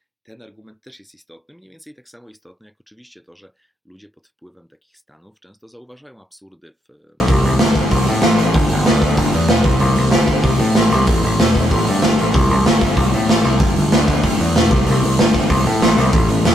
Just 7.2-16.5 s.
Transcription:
7.28 7.44 C2 medium
7.28 kick loud
7.28 open hi-hat medium
7.44 7.60 C2 medium
7.44 open hi-hat medium
7.59 7.91 G1 medium
7.59 snare loud
7.59 open hi-hat medium
7.75 kick medium
7.75 open hi-hat medium
7.91 8.07 C2 medium
7.91 kick medium
7.91 open hi-hat medium
8.07 8.24 A2 medium
8.07 open hi-hat medium
8.21 8.39 A1 medium
8.21 snare loud
8.21 open hi-hat medium
8.38 8.54 A1 medium
8.38 open hi-hat medium
8.54 8.70 G1 loud
8.54 kick loud
8.54 open hi-hat medium
8.70 8.87 G1 medium
8.70 open hi-hat medium
8.86 9.17 D2 medium
8.86 snare loud
8.86 open hi-hat medium
9.02 kick medium
9.02 open hi-hat medium
9.17 9.33 G1 medium
9.17 kick medium
9.17 open hi-hat medium
9.32 9.49 E2 medium
9.32 open hi-hat medium
9.48 9.64 E1 medium
9.48 snare loud
9.48 open hi-hat medium
9.64 9.80 C2 medium
9.64 kick loud
9.64 open hi-hat medium
9.79 9.96 C2 medium
9.79 open hi-hat medium
9.96 10.13 C2 medium
9.96 open hi-hat medium
10.11 10.43 G1 medium
10.11 snare loud
10.11 open hi-hat medium
10.28 kick medium
10.28 open hi-hat soft
10.44 10.59 C2 medium
10.44 kick loud
10.44 open hi-hat medium
10.59 10.75 A2 medium
10.59 open hi-hat medium
10.75 10.91 A1 medium
10.75 snare loud
10.75 open hi-hat medium
10.92 11.07 C2 medium
10.92 open hi-hat medium
11.07 11.23 A1 medium
11.07 kick loud
11.07 open hi-hat medium
11.23 11.39 A1 medium
11.23 open hi-hat medium
11.39 11.70 E1 medium
11.39 snare loud
11.39 open hi-hat medium
11.55 kick medium
11.55 open hi-hat medium
11.71 11.86 A1 loud
11.71 kick loud
11.71 open hi-hat medium
11.87 12.02 G2 medium
11.87 open hi-hat medium
12.02 12.18 G1 medium
12.02 snare loud
12.02 open hi-hat medium
12.19 12.34 A1 medium
12.19 open hi-hat medium
12.34 12.49 C2 medium
12.34 kick loud
12.34 open hi-hat medium
12.50 12.65 C2 medium
12.50 open hi-hat soft
12.66 12.96 G1 medium
12.66 snare loud
12.66 open hi-hat medium
12.81 kick medium
12.81 open hi-hat medium
12.97 13.12 C2 medium
12.97 kick loud
12.97 open hi-hat medium
13.13 13.29 A2 medium
13.13 open hi-hat medium
13.29 13.44 A1 medium
13.29 snare loud
13.29 open hi-hat medium
13.44 13.59 C2 medium
13.44 open hi-hat medium
13.60 13.75 G1 medium
13.60 kick loud
13.60 open hi-hat medium
13.76 13.92 G1 medium
13.76 open hi-hat medium
13.92 14.23 D2 medium
13.92 snare loud
13.92 open hi-hat medium
14.08 kick medium
14.08 open hi-hat medium
14.23 14.39 G1 medium
14.23 kick medium
14.23 open hi-hat medium
14.40 14.55 E2 medium
14.40 open hi-hat medium
14.56 14.71 E1 medium
14.56 snare loud
14.56 open hi-hat medium
14.71 14.86 C2 medium
14.71 kick loud
14.71 open hi-hat medium
14.87 15.03 C2 medium
14.87 open hi-hat medium
15.04 15.19 C2 medium
15.04 open hi-hat medium
15.19 15.49 G1 medium
15.19 snare loud
15.19 open hi-hat medium
15.35 kick medium
15.35 open hi-hat medium
15.50 15.65 C2 medium
15.50 kick loud
15.50 open hi-hat medium
15.66 15.81 A2 medium
15.66 open hi-hat medium
15.82 15.97 A1 medium
15.82 snare loud
15.82 open hi-hat medium
15.98 16.13 C2 medium
15.98 open hi-hat medium
16.13 16.28 A1 medium
16.13 kick loud
16.13 open hi-hat medium
16.29 16.45 A1 medium
16.29 open hi-hat medium
16.45 16.55 E1 medium
16.45 snare loud
16.45 open hi-hat medium

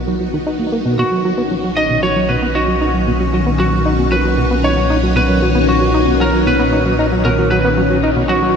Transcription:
0.00 0.96 B1 medium
0.00 8.56 D#3 medium
0.00 0.95 B3 medium
0.00 0.97 F#4 medium
0.00 8.56 F#4 medium
0.00 1.01 B4 medium
0.07 0.19 F#3 medium
0.21 0.28 F#3 medium
0.34 0.38 D#3 medium
0.47 0.58 D#4 medium
0.59 0.67 A#3 medium
0.72 0.80 A#3 medium
0.86 0.97 B2 loud
0.99 8.56 B1 medium
0.99 8.56 A#2 medium
0.99 1.03 B2 loud
0.99 8.56 C#4 medium
0.99 1.80 F#4 medium
0.99 5.19 F#5 medium
1.12 1.23 F#3 medium
1.25 1.33 F#3 loud
1.38 1.43 B3 medium
1.51 1.56 F#3 medium
1.64 1.72 F#3 medium
1.77 1.85 D#4 loud
1.77 2.02 D#5 loud
1.90 1.98 B2 medium
2.03 2.08 F#3 medium
2.03 2.30 C#5 medium
2.16 2.28 F#3 medium
2.29 2.37 B2 medium
2.29 2.56 B4 medium
2.42 2.47 B3 loud
2.55 2.63 D#4 medium
2.55 2.92 F#4 medium
2.68 2.76 F#3 medium
2.81 2.89 D#4 medium
2.94 3.06 F#3 medium
3.08 3.12 B2 medium
3.20 3.32 F#3 medium
3.34 3.41 F#3 medium
3.46 3.51 B3 loud
3.60 3.64 F#3 medium
3.60 4.13 F#4 medium
3.73 3.80 F#3 medium
3.86 3.93 D#4 medium
3.99 4.06 B2 medium
4.12 4.16 F#3 loud
4.12 4.60 B4 medium
4.25 4.37 F#3 medium
4.38 4.46 B2 medium
4.51 4.56 B3 medium
4.64 4.72 D#4 medium
4.64 5.01 C#5 loud
4.77 4.85 F#3 medium
4.90 4.98 D#4 loud
5.03 5.15 F#3 medium
5.16 5.21 B2 medium
5.16 5.70 B4 loud
5.16 8.56 C#5 medium
5.29 5.41 F#3 medium
5.42 5.50 F#3 loud
5.55 5.60 B3 loud
5.68 5.73 F#3 medium
5.68 6.22 F#4 medium
5.81 5.89 F#3 medium
5.94 6.02 D#4 loud
6.08 6.15 B2 medium
6.20 6.25 F#3 loud
6.20 6.47 A#4 medium
6.33 6.45 F#3 medium
6.46 6.54 B2 medium
6.46 6.95 B4 medium
6.59 6.64 B3 loud
6.73 6.80 D#4 medium
6.86 6.93 F#3 medium
6.99 7.07 D#4 loud
7.12 7.24 F#3 medium
7.25 7.30 B2 loud
7.25 7.50 A#4 loud
7.38 7.50 F#3 medium
7.51 7.59 F#3 loud
7.51 7.99 B4 loud
7.65 7.69 B3 loud
7.77 7.82 F#3 medium
7.90 7.98 F#3 medium
8.03 8.11 D#4 medium
8.16 8.24 B2 medium
8.29 8.34 F#3 loud
8.29 8.56 F#4 loud
8.42 8.54 F#3 medium

